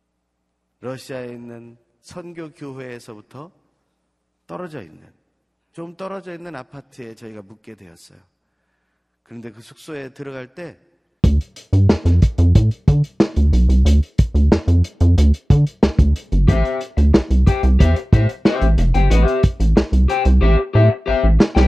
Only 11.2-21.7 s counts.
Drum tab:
HH |xxxx-xxxxxxx-xxx|xxxx-xxxxxxx-xxx|xxxx-xxxxxxx-xxx|xxxx-xxx--------|
SD |----oo------o---|----o-------o---|----o-------o---|----o---------oo|
BD |o-----o-o-o-----|--o-------o--o--|o-----o-o-o-----|--o-------------|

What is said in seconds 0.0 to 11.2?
러시아에 있는 선교 교회에서부터 떨어져 있는 좀 떨어져 있는 아파트에 저희가 묵게 되었어요. 그런데 그 숙소에 들어갈 때